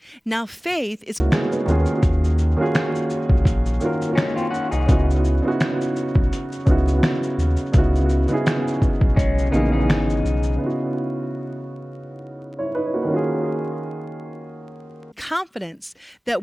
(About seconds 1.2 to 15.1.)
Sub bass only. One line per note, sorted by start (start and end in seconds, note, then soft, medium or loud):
1.67 1.86 D#2 loud
2.03 2.55 D#2 loud
3.30 3.44 C2 medium
3.46 3.79 A#1 medium
4.72 4.87 C2 medium
4.89 5.41 C#2 loud
6.16 6.30 B1 medium
6.67 7.01 C#2 medium
7.38 7.57 D#2 medium
7.74 8.27 C#2 loud
9.02 9.50 B1 medium
9.53 9.90 A#1 medium
9.88 10.22 G#1 loud
10.24 10.58 B1 medium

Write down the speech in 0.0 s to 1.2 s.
Now faith is